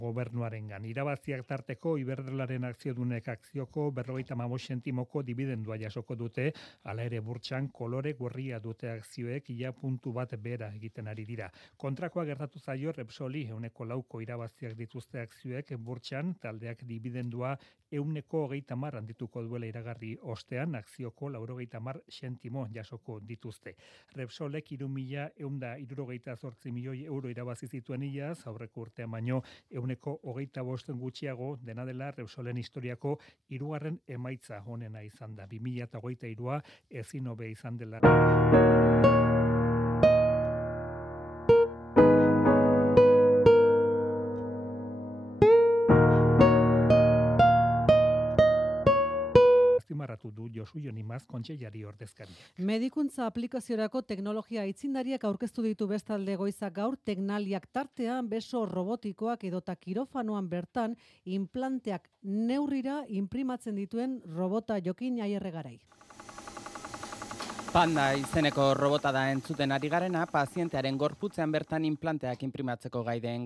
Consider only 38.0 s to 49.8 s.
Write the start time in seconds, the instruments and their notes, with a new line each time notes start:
38.03 grand piano D#2 A#2 A#3 D#4 F#4 A#4
38.52 grand piano A#3 D#4 F#4 C#5
39.04 nylon-string guitar C#5
40.03 nylon-string guitar D#5
41.49 nylon-string guitar A#4
41.96 grand piano G#2 D#3 B3 D#4 G#4 B4, nylon-string guitar B4
42.45 grand piano B3 D#4 G#4 C#5
42.97 nylon-string guitar B4
43.46 nylon-string guitar A#4
45.42 nylon-string guitar A#4
45.88 grand piano D#2 A#2 A#3 D#4 F#4 A#4
46.13 nylon-string guitar G#4
46.38 grand piano A#3 D#4 F#4 C#5, nylon-string guitar C#5
46.90 nylon-string guitar D#5
47.39 nylon-string guitar F5
47.89 nylon-string guitar D#5
48.39 nylon-string guitar D#5
48.87 nylon-string guitar C#5
49.35 nylon-string guitar B4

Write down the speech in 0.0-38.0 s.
gobernuarengan. Irabaziak tarteko Iberdrolaren akziodunek akzioko berrogeita mamo sentimoko dibidendua jasoko dute, hala ere burtsan kolore gorria dute akzioek ia puntu bat bera egiten ari dira. Kontrakoa gertatu zaio Repsoli euneko lauko irabaziak dituzte akzioek burtsan taldeak dibidendua euneko hogeita mar handituko duela iragarri ostean akzioko laurogeita mar sentimo jasoko dituzte. Repsolek iru mila eunda irurogeita zortzi milioi euro irabazi zituen iaz, aurreko urtean baino euneko hogeita bosten gutxiago dena dela Repsolen historiako hirugarren emaitza honena izan da. 2008 irua ezin hobe izan dela